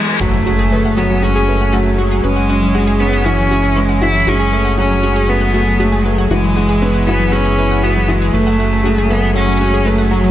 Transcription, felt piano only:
0, 0, Header, 1, 2, 480
1, 0, Start_track
1, 0, Key_signature, 3, "minor"
1, 0, Tempo, 508475
1, 192, Time_signature, 4, 2, 24, 8
1, 9726, End_track
2, 0, Start_track
2, 0, Title_t, "Felt piano"
2, 0, Program_c, 0, 0
2, 0, Control_c, 0, 64, 127
2, 0, Note_on_c, 0, 52, 105
2, 0, Note_on_c, 0, 56, 73
2, 0, Note_on_c, 0, 59, 104
2, 195, Note_on_c, 0, 54, 106
2, 202, Control_c, 0, 64, 0
2, 204, Note_off_c, 0, 52, 0
2, 208, Note_off_c, 0, 56, 0
2, 209, Note_off_c, 0, 59, 0
2, 330, Note_off_c, 0, 54, 0
2, 383, Control_c, 0, 64, 127
2, 436, Note_on_c, 0, 56, 75
2, 570, Note_off_c, 0, 56, 0
2, 670, Note_on_c, 0, 57, 99
2, 807, Note_off_c, 0, 57, 0
2, 919, Note_on_c, 0, 54, 97
2, 1052, Note_off_c, 0, 54, 0
2, 1156, Note_on_c, 0, 56, 87
2, 1382, Note_off_c, 0, 56, 0
2, 1402, Note_on_c, 0, 57, 102
2, 1533, Note_off_c, 0, 57, 0
2, 1637, Note_on_c, 0, 54, 98
2, 1771, Note_off_c, 0, 54, 0
2, 1883, Note_on_c, 0, 56, 94
2, 2105, Note_off_c, 0, 56, 0
2, 2118, Note_on_c, 0, 61, 104
2, 2125, Control_c, 0, 64, 0
2, 2300, Control_c, 0, 64, 127
2, 2343, Note_off_c, 0, 61, 0
2, 2362, Note_on_c, 0, 61, 97
2, 2585, Note_off_c, 0, 61, 0
2, 2598, Note_on_c, 0, 56, 102
2, 2823, Note_off_c, 0, 56, 0
2, 2838, Note_on_c, 0, 61, 93
2, 3063, Note_off_c, 0, 61, 0
2, 3076, Note_on_c, 0, 52, 90
2, 3210, Note_off_c, 0, 52, 0
2, 3315, Note_on_c, 0, 56, 82
2, 3450, Note_off_c, 0, 56, 0
2, 3560, Note_on_c, 0, 61, 104
2, 3692, Note_off_c, 0, 61, 0
2, 3798, Note_on_c, 0, 52, 97
2, 3931, Note_off_c, 0, 52, 0
2, 4037, Note_on_c, 0, 56, 106
2, 4043, Control_c, 0, 64, 0
2, 4237, Control_c, 0, 64, 127
2, 4262, Note_off_c, 0, 56, 0
2, 4271, Note_on_c, 0, 57, 101
2, 4408, Note_off_c, 0, 57, 0
2, 4517, Note_on_c, 0, 54, 107
2, 4651, Note_off_c, 0, 54, 0
2, 4753, Note_on_c, 0, 56, 102
2, 4980, Note_off_c, 0, 56, 0
2, 4993, Note_on_c, 0, 57, 93
2, 5214, Note_off_c, 0, 57, 0
2, 5228, Note_on_c, 0, 57, 110
2, 5458, Note_off_c, 0, 57, 0
2, 5473, Note_on_c, 0, 56, 104
2, 5700, Note_off_c, 0, 56, 0
2, 5716, Note_on_c, 0, 57, 98
2, 5942, Note_off_c, 0, 57, 0
2, 5957, Note_on_c, 0, 52, 110
2, 5962, Control_c, 0, 64, 0
2, 6091, Note_off_c, 0, 52, 0
2, 6113, Control_c, 0, 64, 127
2, 6200, Note_on_c, 0, 56, 77
2, 6332, Note_off_c, 0, 56, 0
2, 6439, Note_on_c, 0, 59, 97
2, 6572, Note_off_c, 0, 59, 0
2, 6683, Note_on_c, 0, 52, 99
2, 6814, Note_off_c, 0, 52, 0
2, 6917, Note_on_c, 0, 56, 92
2, 7142, Note_off_c, 0, 56, 0
2, 7161, Note_on_c, 0, 64, 81
2, 7384, Note_off_c, 0, 64, 0
2, 7400, Note_on_c, 0, 56, 77
2, 7624, Note_off_c, 0, 56, 0
2, 7632, Note_on_c, 0, 52, 97
2, 7860, Note_off_c, 0, 52, 0
2, 7870, Note_on_c, 0, 57, 100
2, 7882, Control_c, 0, 64, 0
2, 8039, Control_c, 0, 64, 127
2, 8094, Note_off_c, 0, 57, 0
2, 8108, Note_on_c, 0, 57, 101
2, 8338, Note_off_c, 0, 57, 0
2, 8345, Note_on_c, 0, 56, 102
2, 8576, Note_off_c, 0, 56, 0
2, 8582, Note_on_c, 0, 57, 99
2, 8815, Note_off_c, 0, 57, 0
2, 8822, Note_on_c, 0, 54, 91
2, 8964, Note_off_c, 0, 54, 0
2, 9061, Note_on_c, 0, 56, 85
2, 9203, Note_off_c, 0, 56, 0
2, 9301, Note_on_c, 0, 57, 104
2, 9443, Note_off_c, 0, 57, 0
2, 9542, Note_on_c, 0, 54, 102
2, 9683, Note_off_c, 0, 54, 0
2, 9726, End_track
0, 0, End_of_file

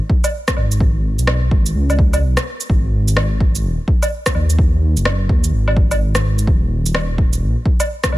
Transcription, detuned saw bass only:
0, 0, Header, 1, 2, 480
1, 0, Start_track
1, 0, Key_signature, 5, "minor"
1, 0, Tempo, 472441
1, 817, Time_signature, 4, 2, 24, 8
1, 8307, End_track
2, 0, Start_track
2, 0, Title_t, "Detuned saw bass"
2, 0, Program_c, 0, 39
2, 579, Note_on_c, 0, 32, 80
2, 1190, Note_off_c, 0, 32, 0
2, 1207, Note_on_c, 0, 35, 86
2, 1525, Note_off_c, 0, 35, 0
2, 1538, Note_on_c, 0, 32, 96
2, 1763, Note_off_c, 0, 32, 0
2, 1777, Note_on_c, 0, 37, 92
2, 2260, Note_on_c, 0, 35, 81
2, 2275, Note_off_c, 0, 37, 0
2, 2397, Note_off_c, 0, 35, 0
2, 2739, Note_on_c, 0, 32, 101
2, 3699, Note_on_c, 0, 27, 103
2, 3714, Note_off_c, 0, 32, 0
2, 3837, Note_off_c, 0, 27, 0
2, 4418, Note_on_c, 0, 39, 79
2, 5029, Note_off_c, 0, 39, 0
2, 5049, Note_on_c, 0, 30, 81
2, 5366, Note_off_c, 0, 30, 0
2, 5379, Note_on_c, 0, 39, 96
2, 5604, Note_off_c, 0, 39, 0
2, 5617, Note_on_c, 0, 32, 91
2, 6326, Note_off_c, 0, 32, 0
2, 6337, Note_on_c, 0, 32, 80
2, 6563, Note_off_c, 0, 32, 0
2, 6578, Note_on_c, 0, 27, 99
2, 7537, Note_on_c, 0, 34, 104
2, 7552, Note_off_c, 0, 27, 0
2, 7676, Note_off_c, 0, 34, 0
2, 8261, Note_on_c, 0, 34, 78
2, 8307, Note_off_c, 0, 34, 0
2, 8307, End_track
0, 0, End_of_file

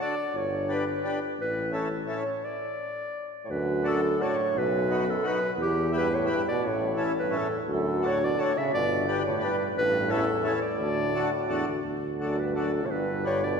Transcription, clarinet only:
0, 0, Header, 1, 2, 480
1, 0, Start_track
1, 0, Key_signature, 2, "major"
1, 0, Tempo, 351494
1, 455, Time_signature, 3, 2, 24, 8
1, 5734, Tempo, 346620
1, 14374, Tempo, 351906
1, 18675, End_track
2, 0, Start_track
2, 0, Title_t, "Clarinet"
2, 0, Program_c, 0, 71
2, 22, Note_on_c, 0, 74, 98
2, 505, Note_on_c, 0, 73, 86
2, 525, Note_off_c, 0, 74, 0
2, 998, Note_on_c, 0, 71, 89
2, 1019, Note_off_c, 0, 73, 0
2, 1679, Note_off_c, 0, 71, 0
2, 1929, Note_on_c, 0, 71, 93
2, 2348, Note_off_c, 0, 71, 0
2, 2381, Note_on_c, 0, 69, 79
2, 2703, Note_off_c, 0, 69, 0
2, 2854, Note_on_c, 0, 73, 81
2, 3336, Note_on_c, 0, 74, 75
2, 3357, Note_off_c, 0, 73, 0
2, 4543, Note_off_c, 0, 74, 0
2, 4704, Note_on_c, 0, 73, 59
2, 4792, Note_on_c, 0, 71, 96
2, 4812, Note_off_c, 0, 73, 0
2, 5266, Note_off_c, 0, 71, 0
2, 5294, Note_on_c, 0, 69, 100
2, 5760, Note_on_c, 0, 73, 96
2, 5781, Note_off_c, 0, 69, 0
2, 6262, Note_on_c, 0, 71, 106
2, 6283, Note_off_c, 0, 73, 0
2, 6985, Note_on_c, 0, 69, 91
2, 7005, Note_off_c, 0, 71, 0
2, 7221, Note_on_c, 0, 71, 102
2, 7242, Note_off_c, 0, 69, 0
2, 7553, Note_off_c, 0, 71, 0
2, 7700, Note_on_c, 0, 67, 100
2, 8116, Note_off_c, 0, 67, 0
2, 8188, Note_on_c, 0, 71, 113
2, 8429, Note_on_c, 0, 73, 91
2, 8450, Note_off_c, 0, 71, 0
2, 8631, Note_off_c, 0, 73, 0
2, 8650, Note_on_c, 0, 71, 93
2, 8851, Note_off_c, 0, 71, 0
2, 8898, Note_on_c, 0, 74, 97
2, 9124, Note_on_c, 0, 73, 90
2, 9144, Note_off_c, 0, 74, 0
2, 9583, Note_off_c, 0, 73, 0
2, 9877, Note_on_c, 0, 71, 88
2, 10131, Note_on_c, 0, 69, 94
2, 10152, Note_off_c, 0, 71, 0
2, 10460, Note_off_c, 0, 69, 0
2, 10608, Note_on_c, 0, 69, 89
2, 11089, Note_on_c, 0, 73, 107
2, 11110, Note_off_c, 0, 69, 0
2, 11337, Note_on_c, 0, 74, 95
2, 11358, Note_off_c, 0, 73, 0
2, 11552, Note_on_c, 0, 73, 109
2, 11573, Note_off_c, 0, 74, 0
2, 11793, Note_on_c, 0, 76, 96
2, 11813, Note_off_c, 0, 73, 0
2, 12008, Note_off_c, 0, 76, 0
2, 12023, Note_on_c, 0, 74, 119
2, 12452, Note_off_c, 0, 74, 0
2, 12747, Note_on_c, 0, 73, 79
2, 12949, Note_off_c, 0, 73, 0
2, 12990, Note_on_c, 0, 71, 92
2, 13302, Note_off_c, 0, 71, 0
2, 13462, Note_on_c, 0, 71, 125
2, 13921, Note_on_c, 0, 69, 107
2, 13942, Note_off_c, 0, 71, 0
2, 14386, Note_off_c, 0, 69, 0
2, 14405, Note_on_c, 0, 69, 104
2, 14506, Note_off_c, 0, 69, 0
2, 14622, Note_on_c, 0, 74, 102
2, 16008, Note_off_c, 0, 74, 0
2, 16804, Note_on_c, 0, 69, 78
2, 17039, Note_on_c, 0, 71, 75
2, 17060, Note_off_c, 0, 69, 0
2, 17266, Note_on_c, 0, 69, 77
2, 17287, Note_off_c, 0, 71, 0
2, 17669, Note_on_c, 0, 73, 76
2, 17690, Note_off_c, 0, 69, 0
2, 17740, Note_on_c, 0, 71, 96
2, 17760, Note_off_c, 0, 73, 0
2, 18218, Note_off_c, 0, 71, 0
2, 18229, Note_on_c, 0, 73, 104
2, 18465, Note_on_c, 0, 74, 88
2, 18486, Note_off_c, 0, 73, 0
2, 18675, Note_off_c, 0, 74, 0
2, 18675, End_track
0, 0, End_of_file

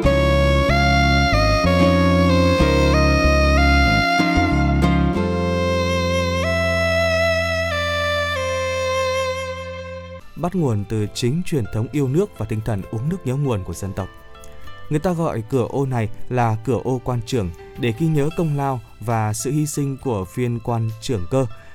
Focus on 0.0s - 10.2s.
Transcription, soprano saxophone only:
0, 0, Header, 1, 2, 480
1, 0, Start_track
1, 0, Tempo, 638298
1, 32, Time_signature, 4, 2, 24, 8
1, 7669, End_track
2, 0, Start_track
2, 0, Title_t, "Soprano saxophone"
2, 0, Program_c, 0, 64
2, 40, Note_on_c, 0, 73, 105
2, 524, Note_on_c, 0, 77, 110
2, 536, Note_off_c, 0, 73, 0
2, 1004, Note_on_c, 0, 75, 109
2, 1015, Note_off_c, 0, 77, 0
2, 1238, Note_off_c, 0, 75, 0
2, 1246, Note_on_c, 0, 73, 105
2, 1723, Note_on_c, 0, 72, 100
2, 1734, Note_off_c, 0, 73, 0
2, 2207, Note_on_c, 0, 75, 104
2, 2218, Note_off_c, 0, 72, 0
2, 2687, Note_on_c, 0, 77, 104
2, 2699, Note_off_c, 0, 75, 0
2, 3640, Note_off_c, 0, 77, 0
2, 3878, Note_on_c, 0, 72, 89
2, 4838, Note_on_c, 0, 76, 116
2, 4849, Note_off_c, 0, 72, 0
2, 5799, Note_on_c, 0, 74, 89
2, 5811, Note_off_c, 0, 76, 0
2, 6283, Note_on_c, 0, 72, 83
2, 6294, Note_off_c, 0, 74, 0
2, 7477, Note_off_c, 0, 72, 0
2, 7669, End_track
0, 0, End_of_file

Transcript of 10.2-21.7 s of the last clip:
bắt nguồn từ chính truyền thống yêu nước và tinh thần uống nước nhớ nguồn của dân tộc. Người ta gọi cửa ô này là cửa ô quan trưởng để ghi nhớ công lao và sự hy sinh của viên quan trưởng cơ,